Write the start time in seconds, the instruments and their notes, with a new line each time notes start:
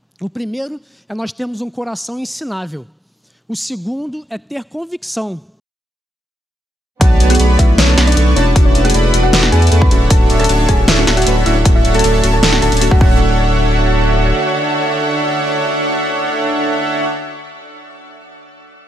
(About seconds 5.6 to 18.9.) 7.00 sub bass B1, synth keys D3 A3 B3 F#4, string section A3 B3, supersaw synth B3 B4 C#5 D5 A5, synth pluck F#4 F#5, kick, closed hi-hat
7.20 sub bass B1, supersaw synth B3 B4 C#5 D5 A5, closed hi-hat
7.29 synth keys D3 A3 B3 G#4, synth pluck F#4 F#5, closed hi-hat
7.35 closed hi-hat
7.40 sub bass B1, supersaw synth B3 B4 C#5 D5 B5, closed hi-hat
7.58 sub bass B1, synth keys D3 A3 B3 F#4, supersaw synth B3 B4, synth pluck E4 E5, kick, closed hi-hat
7.78 sub bass B1, supersaw synth B3 B4 C#5 D5 A5, synth pluck C#4 C#5, snare, closed hi-hat
7.87 synth keys D3 A3 B3 F#4
7.98 sub bass B1, supersaw synth B3 B4 C#5 D5 A5, snare, closed hi-hat
8.07 synth pluck D4 D5, closed hi-hat
8.12 synth keys D3, closed hi-hat
8.17 sub bass B1, synth keys A3 B3 A4, supersaw synth B3 B4 C#5 D5 C#6, closed hi-hat
8.35 sub bass E1, synth keys E3 A3 D4 F#4, string section E3 F#4 A4, synth pluck C#4 C#5, supersaw synth E4 B4 D5 F#5 A5, closed hi-hat
8.55 sub bass E1, synth keys E3 A3 D4 F#4, supersaw synth E4 B4 D5 F#5 A5, kick, closed hi-hat
8.65 synth pluck C#4 C#5
8.75 sub bass E1, supersaw synth E4 B4 D5 F#5 A5, closed hi-hat
8.84 synth keys E3 A3 D4 G#4, synth pluck F#4 F#5, closed hi-hat
8.90 closed hi-hat
8.94 sub bass E1, supersaw synth E4 B4 D5 F#5 B5, closed hi-hat
9.13 sub bass E1, synth keys E3 A3 D4 F#4, supersaw synth E4 B4 D5 F#5 B5, closed hi-hat
9.23 synth pluck F#4 F#5
9.33 sub bass E1, supersaw synth E4 B4 D5 F#5 A5, snare, closed hi-hat
9.42 synth keys E3 A3 D4 F#4, snare
9.52 sub bass E2, supersaw synth E4 B4 D5 F#5 A5, synth pluck G#4 G#5, closed hi-hat
9.62 closed hi-hat
9.67 synth keys E3, closed hi-hat
9.71 sub bass E2, synth keys A3 D4 A4, supersaw synth E4 B4 D5 F#5 C#6, closed hi-hat
9.81 synth pluck B4 B5, kick
9.90 sub bass D1, synth keys D3 A3 C#4 F#4, string section D3 C#5, supersaw synth D4 A4 C#5 E5 F#5, closed hi-hat
10.10 sub bass D1, synth keys D3 A3 C#4 F#4, harp C#4, supersaw synth D4 C#5, synth pluck A4 A5, kick, closed hi-hat
10.20 harp F#4
10.30 sub bass D1, supersaw synth D4 A4 C#5 E5 F#5, harp D4, closed hi-hat
10.39 synth keys D3 A3 C#4 A4, harp C#4, synth pluck A4 A5, closed hi-hat
10.44 closed hi-hat
10.49 sub bass D1, supersaw synth D4 A4 C#5 E5 A5, harp F#4, closed hi-hat
10.59 harp D4
10.68 sub bass D1, synth keys D3 A3 C#4 F#4, harp C#4, supersaw synth D4 A4 C#5 E5 A5, synth pluck G#4 G#5, kick, closed hi-hat
10.79 harp F#4
10.88 sub bass D1, supersaw synth D4 A4 C#5 E5 F#5, harp D4, synth pluck E4 E5, snare, closed hi-hat
10.97 synth keys D3 A3 C#4 F#4, harp C#4
11.07 sub bass D1, supersaw synth D4 A4 C#5 E5 F#5, harp F#4, snare, closed hi-hat
11.17 harp D4, synth pluck F#4 F#5, closed hi-hat
11.22 synth keys D3, closed hi-hat
11.26 sub bass D1, synth keys A3 C#4 B4, harp C#4, supersaw synth D4 A4 C#5 E5 B5, closed hi-hat
11.36 harp F#4
11.45 sub bass D1, synth keys D3 A3 C#4 F#4, harp D4, supersaw synth D4 A4 C#5 E5 F#5, synth pluck E4 E5, closed hi-hat
11.56 harp C#4
11.64 sub bass D1, synth keys D3 A3 C#4 F#4, harp F#4, supersaw synth C#5 E5 F#5, kick, closed hi-hat
11.75 harp D4, synth pluck E4 E5
11.85 sub bass D1, harp C#4, supersaw synth D4 A4 C#5 E5 F#5, closed hi-hat
11.93 synth keys D3 A3 C#4 A4, harp F#4, synth pluck A4 A5, closed hi-hat
11.99 closed hi-hat
12.04 sub bass D1, harp D4, supersaw synth D4 A4 C#5 E5 A5, closed hi-hat
12.14 harp C#4
12.22 sub bass D1, synth keys D3 A3 C#4 F#4, supersaw synth D4 A4 C#5 E5 A5, harp F#4, closed hi-hat
12.33 harp D4, synth pluck A4 A5
12.43 sub bass D1, harp C#4, supersaw synth D4 A4 C#5 E5 F#5, snare, closed hi-hat
12.51 synth keys D3 A3 C#4 F#4, harp F#4, snare
12.62 sub bass D1, supersaw synth D4 A4 C#5 E5 F#5, harp D4, synth pluck A4 A5, closed hi-hat
12.72 sub bass D1, harp C#4, supersaw synth D4 A4 C#5 E5 A5, closed hi-hat
12.77 synth keys D3, closed hi-hat
12.81 synth keys A3 C#4 F#4, harp F#4, closed hi-hat
12.90 sub bass D1, synth keys D3 A3 C#4 F#4, supersaw synth D4 A4 C#5 E5 B5, harp D4, synth pluck F#4 F#5, kick
12.98 sub bass D1, synth keys D3 A3, string section D3 F#4 C#5, supersaw synth D4 A4 C#5 E5 F#5, harp C#5, synth pluck F#5, kick
13.02 synth keys F#4 C#5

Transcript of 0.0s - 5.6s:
O primeiro é nós termos um coração ensinável. O segundo é ter convicção.